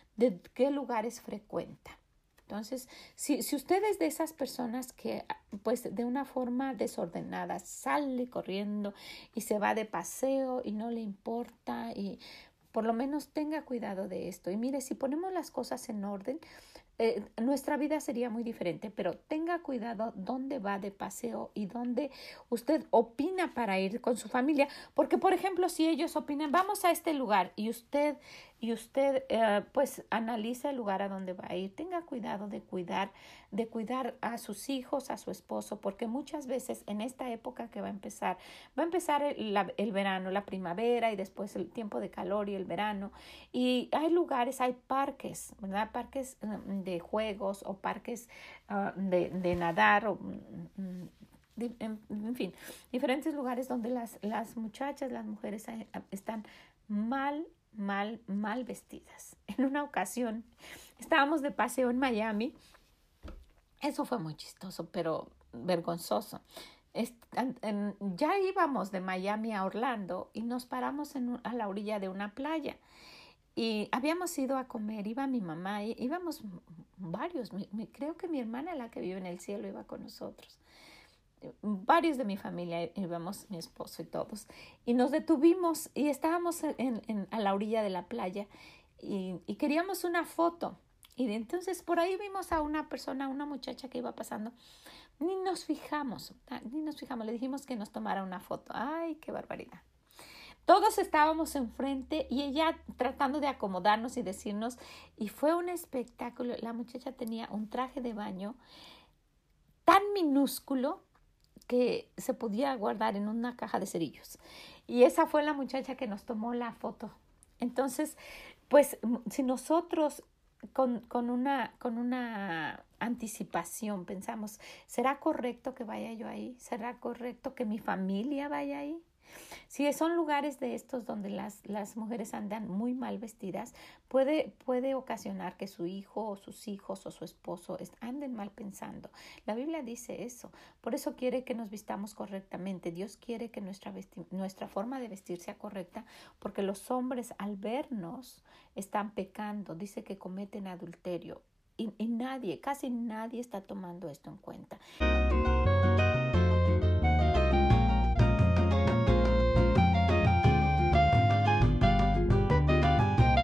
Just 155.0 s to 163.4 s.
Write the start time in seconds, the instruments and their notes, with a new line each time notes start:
Already playing: fingered electric bass C2, nylon-string guitar C3 A#3 D#4 F#4, cavaquinho D#4 A#4 C5 F#5
155.00 soprano saxophone D#5
155.14 cavaquinho A#4 C5 F#5
155.30 nylon-string guitar A#3 D#4 F#4, soprano saxophone C5, muted cavaquinho stroke
155.45 fingered electric bass C2, cavaquinho A#4 C5 F#5
155.65 fingered electric bass F#2, nylon-string guitar C3, soprano saxophone C#5
155.83 nylon-string guitar A#3 D#4 F#4, cavaquinho A#4 C5 F#5
155.97 cavaquinho D#4 A#4 C5 F#5, soprano saxophone D#5
156.14 fingered electric bass C3, cavaquinho A#4 C5 F#5
156.33 fingered electric bass F2, nylon-string guitar F3 A3 D#4 F#4, cavaquinho F4 A4 C5 D#5, soprano saxophone C5
156.51 cavaquinho A4 C5 D#5
156.65 nylon-string guitar A3 D#4 F#4, muted cavaquinho stroke
156.81 fingered electric bass F2, cavaquinho A4 C5 D#5
157.02 fingered electric bass D#2, nylon-string guitar C3, soprano saxophone F#5
157.19 nylon-string guitar A3 D#4 F#4, cavaquinho A4 C5 D#5, soprano saxophone F5
157.34 fingered electric bass C2, cavaquinho F4 A4 C5 D#5, soprano saxophone D#5
157.50 nylon-string guitar G#3 C#4 F4, cavaquinho A4 C5 D#5, soprano saxophone G5
157.70 fingered electric bass A#1, nylon-string guitar A#2, cavaquinho G#4 C#5 F5 A#5, cajon bass, cajon slap
157.88 cavaquinho C#5 F5 A#5
158.04 muted cavaquinho stroke, cajon slap
158.15 fingered electric bass A#1, soprano saxophone F5
158.19 nylon-string guitar G#3 C#4 F4, cavaquinho C#5 F5 A#5, soprano saxophone D#5, cajon bass, cajon slap
158.39 fingered electric bass F2, nylon-string guitar F3, cajon bass
158.56 nylon-string guitar G#3 C#4 F4, cavaquinho C#5 F5 A#5, cajon slap
158.66 soprano saxophone D#5
158.71 cavaquinho G#4 C#5 F5 A#5, soprano saxophone C#5, cajon slap
158.85 fingered electric bass A#2, cavaquinho C#5 F5 A#5, cajon bass, cajon slap
159.06 fingered electric bass A#1, nylon-string guitar A#2 G#3 C#4 F4, cavaquinho G#4 C#5 F5 A#5, soprano saxophone C5, cajon bass
159.24 cavaquinho C#5 F5 A#5, cajon slap
159.39 muted cavaquinho stroke
159.54 fingered electric bass A#1, nylon-string guitar G#3 C#4 F4, cavaquinho C#5 F5 A#5, cajon bass
159.75 fingered electric bass F2, nylon-string guitar F3, soprano saxophone G5, cajon bass, cajon slap
159.93 cavaquinho C#5 F5 A#5, soprano saxophone F5
160.08 nylon-string guitar G#3 C#4 F4, cavaquinho G#4 C#5 F5 A#5, soprano saxophone D#5, cajon slap
160.22 fingered electric bass F2, cavaquinho C#5 F5 A#5, cajon bass
160.26 soprano saxophone G5
160.43 fingered electric bass D2, nylon-string guitar D3 G#3 C4 F4, cavaquinho F4 G#4 C5 D5, cajon bass, cajon slap
160.61 cavaquinho G#4 C5 D5
160.77 nylon-string guitar G#3 C4 F4, muted cavaquinho stroke, cajon slap
160.91 fingered electric bass D2, cavaquinho G#4 C5 D5, soprano saxophone F5, cajon bass, cajon slap
161.13 fingered electric bass G#2, nylon-string guitar D3 G#3 C4 F4, cajon bass
161.30 cavaquinho G#4 C5 D5, cajon slap
161.45 cavaquinho F4 G#4 C5 D5, soprano saxophone G#5, cajon slap
161.59 fingered electric bass G#1, nylon-string guitar B3 F4 G#4, cavaquinho G#4 C5 D5, cajon bass, cajon slap
161.81 fingered electric bass G1, nylon-string guitar G3, cavaquinho F4 G4 B4 D5, soprano saxophone F5, cajon bass
161.99 cavaquinho G4 B4 D5, cajon slap
162.14 nylon-string guitar B3 F4 G#4, muted cavaquinho stroke, cajon slap
162.28 fingered electric bass G1, cavaquinho G4 B4 D5, cajon bass
162.50 fingered electric bass D2, nylon-string guitar D3, soprano saxophone B4, cajon bass, cajon slap
162.67 nylon-string guitar B3 F4 G#4, cavaquinho G4 B4 D5, soprano saxophone D#5
162.82 cavaquinho F4 G4 B4 D5, soprano saxophone F5, cajon slap
162.96 fingered electric bass G2, cavaquinho G4 B4 D5, soprano saxophone G#5, cajon bass
163.17 fingered electric bass C2, nylon-string guitar C3 A#3 D#4 G4, cavaquinho D#4 A#4 C5 D#5, soprano saxophone G5, cajon bass, cajon slap
163.36 cavaquinho A#4 C5 D#5, soprano saxophone F5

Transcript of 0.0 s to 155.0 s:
de qué lugares frecuenta. Entonces, si, si usted es de esas personas que, pues, de una forma desordenada sale corriendo y se va de paseo y no le importa y por lo menos tenga cuidado de esto. Y mire, si ponemos las cosas en orden, eh, nuestra vida sería muy diferente, pero tenga cuidado dónde va de paseo y dónde usted opina para ir con su familia, porque por ejemplo, si ellos opinan, vamos a este lugar y usted y usted eh, pues analiza el lugar a donde va a ir, tenga cuidado de cuidar, de cuidar a sus hijos, a su esposo, porque muchas veces en esta época que va a empezar, va a empezar el, el verano, la primavera y después el tiempo de calor y el verano, y hay lugares, hay parques, ¿verdad? Parques de de juegos o parques uh, de, de, nadar o mm, mm, en, en, fin, diferentes lugares donde las, las muchachas, las mujeres eh, están mal, mal, mal vestidas. En una ocasión estábamos de paseo en Miami. Eso fue muy chistoso, pero vergonzoso. ya íbamos de Miami a Orlando y nos paramos en, a la orilla de una playa. Y habíamos ido a comer, iba mi mamá, íbamos varios, creo que mi hermana, la que vive en el cielo, iba con nosotros. Varios de mi familia íbamos, mi esposo y todos. Y nos detuvimos y estábamos en, en, a la orilla de la playa y, y queríamos una foto. Y entonces por ahí vimos a una persona, una muchacha que iba pasando. Ni nos fijamos, ni nos fijamos. Le dijimos que nos tomara una foto. Ay, qué barbaridad. Todos estábamos enfrente y ella tratando de acomodarnos y decirnos, y fue un espectáculo. La muchacha tenía un traje de baño tan minúsculo que se podía guardar en una caja de cerillos. Y esa fue la muchacha que nos tomó la foto. Entonces, pues si nosotros con, con, una, con una anticipación pensamos, ¿será correcto que vaya yo ahí? ¿Será correcto que mi familia vaya ahí? Si son lugares de estos donde las, las mujeres andan muy mal vestidas, puede, puede ocasionar que su hijo o sus hijos o su esposo anden mal pensando. La Biblia dice eso. Por eso quiere que nos vistamos correctamente. Dios quiere que nuestra, nuestra forma de vestir sea correcta porque los hombres al vernos están pecando. Dice que cometen adulterio y, nadie, casi nadie está tomando esto en cuenta.